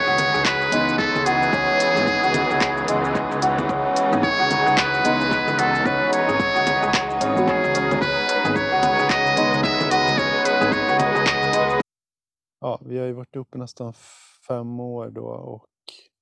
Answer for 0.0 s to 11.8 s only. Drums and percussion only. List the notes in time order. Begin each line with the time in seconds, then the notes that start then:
0.18 closed hi-hat, low conga, shaker
0.35 shaker
0.45 kick, clap, shaker
0.62 shaker
0.72 closed hi-hat, shaker
0.89 shaker
0.99 kick, shaker
1.16 low conga, shaker
1.26 closed hi-hat, shaker
1.43 shaker
1.53 kick, shaker
1.80 closed hi-hat, shaker
1.97 shaker
2.07 kick, shaker
2.24 shaker
2.34 closed hi-hat, low conga, shaker
2.50 shaker
2.61 kick, clap, shaker
2.77 shaker
2.88 closed hi-hat, shaker
3.05 shaker
3.15 kick, shaker
3.32 shaker
3.42 closed hi-hat, shaker
3.58 low conga, shaker
3.69 kick, shaker
3.96 closed hi-hat, shaker
4.13 shaker
4.23 kick, shaker
4.51 closed hi-hat, low conga, shaker
4.67 shaker
4.77 kick, clap, shaker
4.94 shaker
5.05 closed hi-hat, shaker
5.21 shaker
5.31 kick, shaker
5.48 low conga, shaker
5.59 closed hi-hat, shaker
5.75 shaker
5.86 kick, shaker
6.13 closed hi-hat, shaker
6.29 shaker
6.40 kick, shaker
6.56 shaker
6.67 closed hi-hat, low conga, shaker
6.83 shaker
6.94 kick, clap, shaker
7.10 shaker
7.21 closed hi-hat, shaker
7.37 shaker
7.48 kick, shaker
7.64 shaker
7.75 closed hi-hat, shaker
7.91 low conga, shaker
8.02 kick, shaker
8.29 closed hi-hat, darbuka ka, darbuka tek, shaker
8.45 shaker
8.56 kick, shaker
8.83 closed hi-hat, low conga, shaker
8.99 shaker
9.10 kick, clap, shaker
9.25 darbuka dum, shaker
9.37 closed hi-hat, shaker
9.54 darbuka dum, shaker
9.64 kick, shaker
9.81 low conga, shaker
9.91 closed hi-hat, shaker
10.08 darbuka dum, shaker
10.18 kick, shaker
10.45 closed hi-hat, darbuka ka, darbuka tek, shaker
10.62 shaker
10.72 kick, shaker
10.89 shaker
10.99 closed hi-hat, darbuka dum, low conga, shaker
11.16 shaker
11.26 kick, clap, shaker
11.42 darbuka dum, shaker
11.53 closed hi-hat, shaker
11.70 shaker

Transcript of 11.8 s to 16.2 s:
ja, vi har ju varit uppe nästan fem år då och